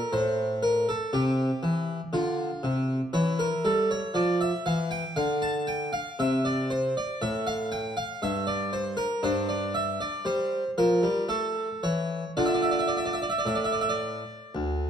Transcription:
0.00 0.12 A#4 medium
0.13 0.85 A2 medium
0.13 0.63 C5 medium
0.63 0.87 A#4 medium
0.89 1.13 A4 medium
1.13 1.49 C3 medium
1.13 1.99 G4 medium
1.63 1.99 E3 medium
2.13 2.49 D3 medium
2.13 2.63 F4 medium
2.63 2.99 C3 medium
3.13 3.49 E3 medium
3.13 5.12 E4 soft
3.13 3.39 C#5 loud
3.39 3.64 A#4 medium
3.65 4.01 G3 medium
3.65 3.90 A4 medium
3.91 4.15 C#5 medium
4.14 4.51 F3 medium
4.14 4.40 D5 loud
4.41 4.66 E5 medium
4.66 5.02 E3 medium
4.66 4.91 F5 medium
4.91 5.16 G5 loud
5.16 5.90 D3 medium
5.16 5.41 F5 loud
5.42 5.67 A5 loud
5.67 5.92 G5 loud
5.93 6.18 F5 medium
6.19 6.92 C3 medium
6.19 6.44 E5 loud
6.45 6.70 D5 medium
6.70 6.95 C5 medium
6.97 7.21 D5 medium
7.22 7.94 A2 medium
7.22 7.46 E5 loud
7.47 7.71 F5 loud
7.72 7.96 G5 loud
7.97 8.22 F5 loud
8.22 8.95 G2 medium
8.22 8.47 E5 loud
8.47 8.72 D5 loud
8.73 8.98 C5 medium
8.97 9.23 A#4 loud
9.23 9.97 G2 medium
9.23 10.22 D4 medium
9.23 9.49 C5 loud
9.49 9.75 D5 medium
9.74 10.00 E5 loud
10.01 10.26 D5 loud
10.25 10.62 G3 medium
10.25 10.69 C5 medium
10.78 11.02 F3 medium
10.78 11.22 A#4 medium
11.03 11.28 G3 medium
11.29 11.67 A3 medium
11.29 11.83 A4 medium
11.83 12.22 E3 medium
11.83 12.30 C#5 medium
12.37 13.13 D3 medium
12.37 13.24 D4 soft
12.37 13.24 F4 medium
12.37 12.46 D5 medium
12.46 12.54 E5 medium
12.54 12.63 D5 medium
12.62 12.71 E5 medium
12.71 12.80 D5 medium
12.79 12.88 E5 medium
12.88 12.96 D5 medium
12.97 13.05 E5 medium
13.05 13.14 D5 medium
13.13 13.22 E5 medium
13.22 13.31 D5 medium
13.30 13.39 E5 medium
13.38 13.47 D5 medium
13.46 14.22 A2 medium
13.46 13.55 E5 medium
13.55 13.64 D5 medium
13.64 13.73 E5 medium
13.72 13.81 D5 medium
13.81 13.90 E5 medium
13.89 14.54 D5 medium
14.55 14.89 D2 medium

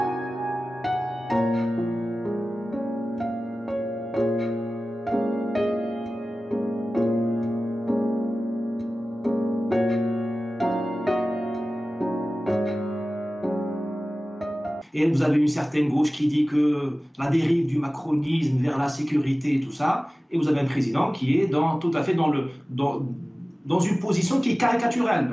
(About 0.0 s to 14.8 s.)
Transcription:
0.00 1.27 C3 medium
0.00 0.81 F#3 soft
0.00 1.27 D#4 soft
0.00 1.27 F#4 medium
0.00 1.32 A#4 soft
0.00 1.32 D#5 medium
0.00 0.87 G#5 medium
0.84 1.32 F#5 medium
1.30 4.11 A#2 medium
1.30 3.15 C#5 medium
1.30 3.15 A#5 medium
1.78 3.63 F3 soft
2.25 4.11 G#3 soft
2.73 4.11 C#4 soft
3.20 3.64 F5 medium
3.68 4.12 C#5 medium
4.14 6.92 A#2 medium
4.14 5.53 F4 soft
4.14 5.53 G#4 soft
4.14 5.05 C#5 medium
5.07 5.57 F5 medium
5.11 6.01 G#3 soft
5.11 6.01 A#3 soft
5.11 6.02 C#4 soft
5.55 6.91 G#4 medium
5.55 6.99 D#5 medium
6.51 7.39 G#3 soft
6.51 7.39 A#3 soft
6.51 7.39 C#4 soft
6.95 9.66 A#2 medium
6.95 9.20 F4 soft
6.95 9.21 G#4 soft
6.95 9.20 C#5 medium
7.87 8.76 G#3 soft
7.87 8.76 A#3 soft
7.87 8.76 C#4 soft
9.24 9.69 G#3 soft
9.24 9.69 A#3 soft
9.24 9.69 C#4 soft
9.71 12.44 A#2 medium
9.71 11.04 F#4 medium
9.71 10.65 C#5 medium
10.60 11.51 F#3 soft
10.60 11.51 C#4 soft
10.60 11.52 D#4 soft
10.60 11.08 F5 medium
11.07 12.43 F#4 medium
11.07 12.51 D#5 medium
12.00 12.46 F#3 soft
12.00 12.46 C#4 soft
12.00 12.46 D#4 soft
12.46 14.81 G#2 medium
12.46 14.81 F#4 soft
12.46 14.81 C#5 medium
13.43 14.37 F#3 soft
13.43 14.37 G#3 soft
13.43 14.38 C#4 soft
14.41 14.63 D#5 medium
14.65 14.81 F5 medium

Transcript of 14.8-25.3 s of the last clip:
Et vous avez une certaine gauche qui dit que la dérive du macronisme vers la sécurité et tout ça, et vous avez un président qui est tout à fait dans, une position qui est caricaturelle.